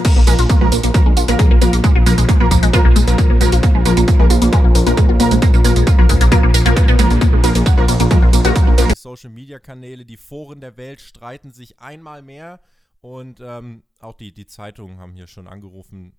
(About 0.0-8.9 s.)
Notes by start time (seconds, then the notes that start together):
0.05 A#2 F3 A#3, kick, closed hi-hat, crash, tambourine
0.16 A#1 A#3
0.27 A#1 F3 G#3 A#3 A#4, open hi-hat, tambourine
0.39 A#1 F4, closed hi-hat, tambourine
0.49 A#3, kick, closed hi-hat, tambourine
0.61 A#1 F3 G#3 A#3 A#4
0.72 A#1 A#3, open hi-hat, tambourine
0.83 A#1 A#3, closed hi-hat, tambourine
0.94 F3 A#3 A#4, kick, closed hi-hat, tambourine
1.06 A#1 G#3
1.17 A#1 F4, open hi-hat, tambourine
1.28 A#1 F3 A#3 A#4, closed hi-hat, tambourine
1.39 G#3, kick, closed hi-hat, tambourine
1.51 A#1 A#3
1.62 A#1 F3 A#3 A#4, open hi-hat, tambourine
1.73 A#1 A#3, closed hi-hat, tambourine
1.84 G#3, kick, closed hi-hat, tambourine
1.95 A#1 F4
2.06 A#1 F3 A#3 A#4, open hi-hat, tambourine
2.18 A#1 G#3, closed hi-hat, tambourine
2.29 A#3, kick, closed hi-hat, tambourine
2.40 A#1 F3 A#3 A#4
2.51 A#1 A#3, kick, open hi-hat, tambourine
2.63 A#1 G#3, closed hi-hat, tambourine
2.73 F3 A#3 F4 A#4, kick, closed hi-hat, tambourine
2.85 A#1 A#3
2.96 A#1 G#3, open hi-hat, tambourine
3.07 A#1 F3 A#3 A#4, closed hi-hat, tambourine
3.18 A#3, kick, closed hi-hat, tambourine
3.30 A#1 A#3
3.41 A#1 F3 G#3 A#3 A#4, open hi-hat, tambourine
3.52 A#1 F4, closed hi-hat, tambourine
3.63 A#3, kick, closed hi-hat, tambourine
3.75 A#1 G#3
3.85 A#1 F3 A#3 A#4, open hi-hat, tambourine
3.97 A#1 A#3, closed hi-hat, tambourine
4.08 A#3, kick, closed hi-hat, tambourine
4.19 A#1 F3 G#3 A#3 A#4
4.30 A#1 F4, open hi-hat, tambourine
4.42 A#1 A#3, closed hi-hat, tambourine
4.53 F3 G#3 A#3 A#4, kick, closed hi-hat, tambourine
4.64 A#1 A#3
4.75 A#1 A#3, open hi-hat, tambourine
4.86 A#1 F3 A#3 A#4, closed hi-hat, tambourine
4.97 G#3, kick, closed hi-hat, tambourine
5.09 A#1 F4
5.20 A#1 F3 A#3 A#4, open hi-hat, tambourine
5.31 A#1 G#3, closed hi-hat, tambourine
5.42 A#3, kick, closed hi-hat, tambourine
5.54 A#1 A#3, tambourine
5.64 A#1 F3 A#3 A#4, open hi-hat, tambourine
5.76 A#1 G#3, closed hi-hat, tambourine
5.87 F4, kick, closed hi-hat, tambourine
5.98 A#1 F3 A#3 A#4
6.09 A#1 G#3, kick, open hi-hat, tambourine
6.21 A#1 A#3, closed hi-hat, tambourine
6.32 F3 A#3 A#4, kick, closed hi-hat, tambourine
6.43 A#1 A#3
6.54 A#1 A#4, open hi-hat, tambourine
6.66 A#1 F3 A#3 A#4, closed hi-hat, tambourine
6.76 B3, kick, closed hi-hat, tambourine
6.88 A#2 B3, tambourine
6.99 A#1 F3 G#3 A#3 A#4, open hi-hat, tambourine
7.10 A#1 A#3, open hi-hat, tambourine
7.21 A#3, kick, closed hi-hat, tambourine
7.33 A#1 G#3
7.44 A#1 F3 A#3 F4 A#4, open hi-hat, ride, tambourine
7.55 A#1 A#3, closed hi-hat, tambourine
7.66 F#4, kick, closed hi-hat, tambourine
7.77 A#1 F3 A#3 A#4
7.88 A#1 A#3, open hi-hat, ride, tambourine
8.00 A#1 A#3, closed hi-hat, tambourine
8.11 F3 G#3 A#3 A#4, kick, closed hi-hat, tambourine
8.22 A#1 F4
8.33 A#1 A#3, open hi-hat, ride, tambourine
8.45 A#1 F3 A#3 F#4 A#4, closed hi-hat, tambourine
8.56 A#3, kick, closed hi-hat, tambourine
8.67 A#1 A#3
8.78 A#1 F3 A#3 A#4, open hi-hat, ride, tambourine
8.89 A#1 G#3, closed hi-hat, tambourine